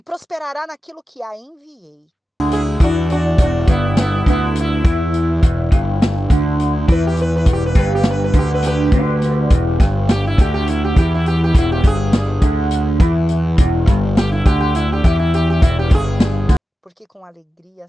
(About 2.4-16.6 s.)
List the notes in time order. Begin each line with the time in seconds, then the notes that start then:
Already playing: D2 D3 E4 G#4
2.52 E4 G#4, closed hi-hat
2.80 E2 E3 D4 F#4, kick, closed hi-hat
3.10 D4 F#4, closed hi-hat
3.38 E1 E2 D4 F#4, kick, closed hi-hat
3.67 G1 G2 B3 E4, kick, closed hi-hat
3.97 B3 E4, snare, closed hi-hat
4.26 D2 D3 B3 E4, kick, closed hi-hat
4.55 closed hi-hat
4.60 E4
4.84 E2 E3, kick, closed hi-hat
5.14 closed hi-hat
5.43 E1 E2, kick, closed hi-hat
5.72 G1 G2, kick, closed hi-hat
6.02 snare, closed hi-hat
6.30 D2 D3, kick, closed hi-hat
6.60 closed hi-hat
6.88 E2 E3 B4, kick, closed hi-hat
7.07 G4
7.17 closed hi-hat
7.22 B4
7.36 B4
7.46 E1 E2, kick, closed hi-hat
7.53 G4
7.66 B4
7.75 G1 G2 B4, kick, snare, closed hi-hat
7.95 G4
8.03 snare, closed hi-hat
8.11 B4
8.24 B4
8.33 D2 D3, kick, closed hi-hat
8.39 G4
8.54 B4
8.62 G4, snare, closed hi-hat
8.67 B4
8.92 D2 D3, kick, closed hi-hat
9.22 snare, closed hi-hat
9.50 E1 E2, kick, closed hi-hat
9.80 G1 G2, kick, snare, closed hi-hat
10.09 G4, snare, closed hi-hat
10.27 E4
10.38 D2 D3 G4, kick, closed hi-hat
10.54 G4
10.67 E4, closed hi-hat
10.85 G4
10.96 E2 E3 G4, kick, closed hi-hat
11.15 E4
11.26 G4, closed hi-hat
11.44 G4
11.54 E1 E2 E4, kick, closed hi-hat
11.72 G4
11.84 G1 G2 G#4, kick, closed hi-hat
12.13 snare, closed hi-hat
12.42 D2 D3, kick, closed hi-hat
12.71 closed hi-hat
13.00 E2 E3, kick, closed hi-hat
13.29 closed hi-hat
13.58 E1 E2, kick, closed hi-hat
13.87 G1 G2, kick, closed hi-hat
14.17 G4, snare, closed hi-hat
14.32 E4
14.45 D2 D3 G4, kick, closed hi-hat
14.60 G4
14.75 E4, closed hi-hat
14.93 G4
15.04 E2 E3 G4, kick, closed hi-hat
15.19 E4
15.34 G4, closed hi-hat
15.50 G4
15.62 E1 E2 E4, kick, closed hi-hat
15.79 G4
15.91 G1 G2, kick, closed hi-hat
15.95 G#4
16.20 snare, closed hi-hat
16.49 D2 D3, kick, snare, closed hi-hat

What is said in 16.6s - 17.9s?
porque com alegria